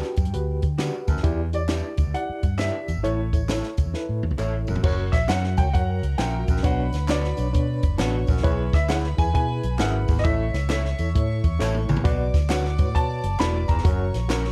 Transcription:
Already playing: F#4 G4 B4 G5
0.02 snare, closed hi-hat
0.16 F#2, kick, closed hi-hat, tambourine
0.25 G2, closed hi-hat
0.33 D2 F#4 G4 B4, closed hi-hat, tambourine
0.62 D3, kick, closed hi-hat, tambourine
0.78 D4 F#4 G4 B4 D5 F#5, snare, clap, closed hi-hat, tambourine
1.07 D2 F#2 A5, kick, closed hi-hat, tambourine
1.17 D#2, snare
1.23 E2 E4 G4 D5, kick, closed hi-hat, tambourine
1.53 E4 G4 C#5 D5, closed hi-hat, tambourine
1.68 D4 E4 G4 B4 D5 E5, snare, clap, closed hi-hat, tambourine
1.97 D2, kick, closed hi-hat, tambourine
2.07 D2
2.14 E4 G4 D5 F#5, closed hi-hat
2.29 muted fingered electric bass stroke
2.43 G2, kick, closed hi-hat, tambourine
2.58 D4 E4 G4 B4 D5 E5, snare, clap, closed hi-hat, tambourine
2.88 E2, closed hi-hat, tambourine
2.96 G#1
3.03 A1 A2 E4 A4 C#5, closed hi-hat, tambourine
3.33 E4 A4 C#5, kick, closed hi-hat, tambourine
3.48 E4 A4 C#5 E5, snare, clap, closed hi-hat, tambourine
3.63 snare, closed hi-hat
3.77 C#2, kick, closed hi-hat, tambourine
3.86 E2
3.94 E4 A4 B4, snare
4.09 A2
4.23 E2, high tom
4.31 C#2, high tom
4.38 A1 E4 A4 C#5 E5, clap, tambourine
4.67 F1 F#2, floor tom, tambourine
4.76 floor tom
4.83 F#1 F#2 F#4 A#4 C#5 F#5, kick, crash, tambourine
5.12 A#1 E5, kick, snare, closed hi-hat, tambourine
5.28 F#2 C#4 F#4 A#4 C#5 F#5, snare, clap, closed hi-hat, tambourine
5.44 snare
5.57 C#2 F#4 A#4 C#5 G5, kick, closed hi-hat, tambourine
5.73 F#2 F#4 A#4 C#5 F#5 A#5, kick, closed hi-hat, tambourine
6.03 C#2, closed hi-hat
6.18 A#1 A#2 C#4 F#4 A#4 E5 F#5 G5, snare, clap, closed hi-hat, tambourine
6.48 A#1 F#2, kick, closed hi-hat, tambourine
6.56 snare
6.63 B1 B2 D4 B4 C#5 F#5 B5, kick, closed hi-hat, tambourine
6.93 D2, snare, closed hi-hat, tambourine
7.08 D4 F#4 B4 C#5 D5 F#5, snare, clap, closed hi-hat, tambourine
7.24 snare
7.37 B1 D4 B4 C#5, closed hi-hat, tambourine
7.53 B2 D4 B4 C#5, kick, closed hi-hat, tambourine
7.83 F#1, kick, closed hi-hat, tambourine
7.98 A1 B2 D4 F#4 B4 C#5 F#5 C#6, snare, clap, closed hi-hat, tambourine
8.27 A#1 F#2, kick, open hi-hat, tambourine
8.37 snare
8.43 B1 E2 E4 G#4 B4 C#5 B5, kick, closed hi-hat, tambourine
8.73 D2 E5, kick, snare, closed hi-hat, tambourine
8.89 E4 G#4 B4 C#5 E5 F#5, snare, clap, closed hi-hat, tambourine
9.04 snare
9.17 E2 E4 G#4 B4 G#5, kick, closed hi-hat, tambourine
9.34 B2 E4 G#4 B4 G#5, kick, closed hi-hat, tambourine
9.63 B1, closed hi-hat, tambourine
9.78 G#1 F#2 E4 G#4 B4 E5 F#5, snare, clap, closed hi-hat, tambourine
10.08 G#1 E2, kick, open hi-hat, tambourine
10.18 D#5, snare
10.24 A1 A2 E4 A4 C#5 E5 C#6, kick, closed hi-hat, tambourine
10.54 C#2, snare, closed hi-hat, tambourine
10.69 E4 A4 C#5 E5, snare, clap, closed hi-hat, tambourine
10.85 snare
10.98 E2 E4 A4 C#5, closed hi-hat, tambourine
11.15 A2 E4 A4 C#5, kick, closed hi-hat
11.44 E2, kick, closed hi-hat, tambourine
11.59 A1 A2 E4 A4 C#5 E5, snare, clap, tambourine
11.74 high tom
11.89 A#1 E2, mid tom, tambourine
11.97 floor tom
12.04 B1 B2 F#4 B4 D5 D6, kick, closed hi-hat, tambourine
12.34 D2, kick, snare, closed hi-hat, tambourine
12.49 D4 F#4 B4 C#5 D5 F#5, snare, clap, closed hi-hat, tambourine
12.65 snare
12.78 A2 F#4 B4 C#5, kick, closed hi-hat, tambourine
12.94 B2 F#4 B4 C#5 A5, kick, closed hi-hat
13.23 F#1, closed hi-hat, tambourine
13.39 E1 A2 D4 F#4 B4 D5 B5, snare, clap, closed hi-hat, tambourine
13.68 F1 E2 A#5, kick, closed hi-hat, tambourine
13.78 snare
13.84 F#1 F#2 F#4 A#4 C#5 C#6, kick, closed hi-hat, tambourine
14.14 A#1, snare, closed hi-hat, tambourine
14.28 C#4 F#4 A#4 C#5, snare, clap, closed hi-hat, tambourine
14.44 snare

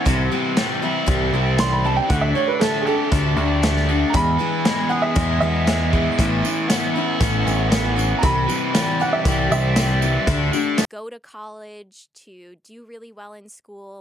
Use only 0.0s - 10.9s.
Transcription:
0.05 C2 C3 E3 G3 C4 G4, kick, closed hi-hat
0.31 E3 G3 C4 G4
0.57 E3 G3 C4 G4, snare, closed hi-hat
0.82 G3 C4 E4 G4
1.06 C2 C3 E3 G3 C4 G4, kick, closed hi-hat
1.33 C2 G3 C4 G4
1.58 E3 G3 C4 G4 C6, snare, closed hi-hat
1.71 B5
1.85 E3 G3 C4 G4 A5
1.96 G5
2.10 D2 D3 A3 D4 G4 F#5, kick, closed hi-hat
2.21 E5
2.34 D3 A3 D4 G4 C#5
2.47 B4
2.59 D3 A3 D4 A4, snare, closed hi-hat
2.64 G4
2.81 G#4
2.86 A3 D4 G4 A4
3.12 D2 D3 A3 D4 G4, kick, closed hi-hat
3.36 D2 A3 D4 G4
3.62 D3 A3 D4 G4, snare, closed hi-hat
3.76 snare
3.88 D3 A3 D4 G4
4.10 E2 A#5
4.14 E2 B2 E3 G#3 B3 G#4 B5, kick, closed hi-hat
4.39 E3 G#3 B3 G#4
4.65 E3 G#3 B3 G#4, snare, closed hi-hat
4.89 E3 G#3 B3 G#4 F#5
5.02 E5
5.15 E2 B2 E3 G#3 B3 G#4, kick, closed hi-hat
5.40 E2 E3 G#3 B3 G#4 E5
5.67 E3 G#3 B3 G#4, snare, closed hi-hat
5.93 E3 G#3 B3 G#4, kick
6.18 A1 A2 E3 B3 C#4 E4, kick, closed hi-hat, tambourine
6.43 E3 B3 C#4 E4, tambourine
6.70 E3 B3 C#4 E4, snare, closed hi-hat, tambourine
6.96 B3 C#4 E4
7.20 A1 A2 E3 B3 C#4 E4, kick, closed hi-hat, tambourine
7.46 A1 B3 C#4 E4, tambourine
7.72 E3 B3 C#4 E4, snare, closed hi-hat, tambourine
7.96 E3 B3 C#4 E4, tambourine
8.18 A#5
8.23 C2 C3 E3 G3 C4 G4 B5, kick, closed hi-hat, tambourine
8.48 E3 G3 C4 G4, tambourine
8.74 E3 G3 C4 G4, snare, closed hi-hat, tambourine
9.00 G3 C4 G4 F#5, tambourine
9.13 E5
9.25 C2 C3 E3 G3 C4 G4, kick, closed hi-hat, tambourine
9.50 C2 C4 G4 E5, tambourine
9.76 E3 G3 C4 G4, snare, closed hi-hat, tambourine
10.01 E3 G3 C4 G4, tambourine
10.27 D2 D3 A3 D4 G4, kick, closed hi-hat, tambourine
10.52 D3 A3 D4 G4, tambourine
10.78 D3 A3 D4 G4, snare, closed hi-hat, tambourine

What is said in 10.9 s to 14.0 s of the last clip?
go to college, to do really well in school.